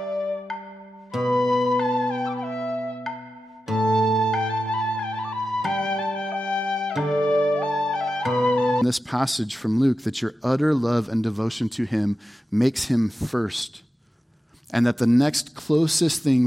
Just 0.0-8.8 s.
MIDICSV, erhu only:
0, 0, Header, 1, 2, 480
1, 0, Start_track
1, 0, Tempo, 641711
1, 377, Time_signature, 2, 2, 24, 8
1, 3253, Tempo, 657895
1, 5173, Tempo, 638298
1, 6553, End_track
2, 0, Start_track
2, 0, Title_t, "Erhu"
2, 0, Program_c, 0, 110
2, 0, Note_on_c, 0, 74, 58
2, 250, Note_off_c, 0, 74, 0
2, 853, Note_on_c, 0, 83, 79
2, 1342, Note_on_c, 0, 81, 78
2, 1353, Note_off_c, 0, 83, 0
2, 1579, Note_on_c, 0, 79, 74
2, 1590, Note_off_c, 0, 81, 0
2, 1663, Note_off_c, 0, 79, 0
2, 1668, Note_on_c, 0, 91, 28
2, 1689, Note_off_c, 0, 91, 0
2, 1693, Note_on_c, 0, 88, 30
2, 1708, Note_off_c, 0, 88, 0
2, 1711, Note_on_c, 0, 86, 32
2, 1747, Note_off_c, 0, 86, 0
2, 1752, Note_on_c, 0, 83, 36
2, 1768, Note_off_c, 0, 83, 0
2, 1772, Note_on_c, 0, 81, 39
2, 1790, Note_off_c, 0, 81, 0
2, 1794, Note_on_c, 0, 79, 42
2, 1821, Note_on_c, 0, 76, 61
2, 1832, Note_off_c, 0, 79, 0
2, 2175, Note_off_c, 0, 76, 0
2, 2759, Note_on_c, 0, 81, 82
2, 3101, Note_off_c, 0, 81, 0
2, 3132, Note_on_c, 0, 81, 74
2, 3250, Note_on_c, 0, 79, 80
2, 3261, Note_off_c, 0, 81, 0
2, 3359, Note_on_c, 0, 81, 69
2, 3369, Note_off_c, 0, 79, 0
2, 3481, Note_off_c, 0, 81, 0
2, 3486, Note_on_c, 0, 81, 79
2, 3535, Note_on_c, 0, 83, 60
2, 3546, Note_off_c, 0, 81, 0
2, 3586, Note_on_c, 0, 81, 77
2, 3597, Note_off_c, 0, 83, 0
2, 3724, Note_on_c, 0, 79, 67
2, 3735, Note_off_c, 0, 81, 0
2, 3833, Note_off_c, 0, 79, 0
2, 3836, Note_on_c, 0, 81, 66
2, 3866, Note_on_c, 0, 83, 50
2, 3877, Note_off_c, 0, 81, 0
2, 3897, Note_on_c, 0, 81, 64
2, 3908, Note_off_c, 0, 83, 0
2, 3964, Note_on_c, 0, 83, 69
2, 3975, Note_off_c, 0, 81, 0
2, 4199, Note_on_c, 0, 79, 86
2, 4209, Note_off_c, 0, 83, 0
2, 4448, Note_on_c, 0, 81, 72
2, 4459, Note_off_c, 0, 79, 0
2, 4528, Note_off_c, 0, 81, 0
2, 4528, Note_on_c, 0, 81, 49
2, 4567, Note_on_c, 0, 79, 75
2, 4578, Note_off_c, 0, 81, 0
2, 4682, Note_off_c, 0, 79, 0
2, 4686, Note_on_c, 0, 79, 81
2, 5124, Note_on_c, 0, 76, 57
2, 5135, Note_off_c, 0, 79, 0
2, 5176, Note_on_c, 0, 74, 89
2, 5187, Note_off_c, 0, 76, 0
2, 5658, Note_on_c, 0, 81, 74
2, 5669, Note_off_c, 0, 74, 0
2, 5889, Note_on_c, 0, 79, 72
2, 5901, Note_off_c, 0, 81, 0
2, 5944, Note_on_c, 0, 76, 69
2, 5955, Note_off_c, 0, 79, 0
2, 5996, Note_on_c, 0, 79, 82
2, 6008, Note_off_c, 0, 76, 0
2, 6128, Note_off_c, 0, 79, 0
2, 6133, Note_on_c, 0, 83, 92
2, 6372, Note_on_c, 0, 81, 84
2, 6383, Note_off_c, 0, 83, 0
2, 6553, Note_off_c, 0, 81, 0
2, 6553, End_track
0, 0, End_of_file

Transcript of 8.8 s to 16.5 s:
this passage from Luke that your utter love and devotion to him makes him first, and that the next closest thing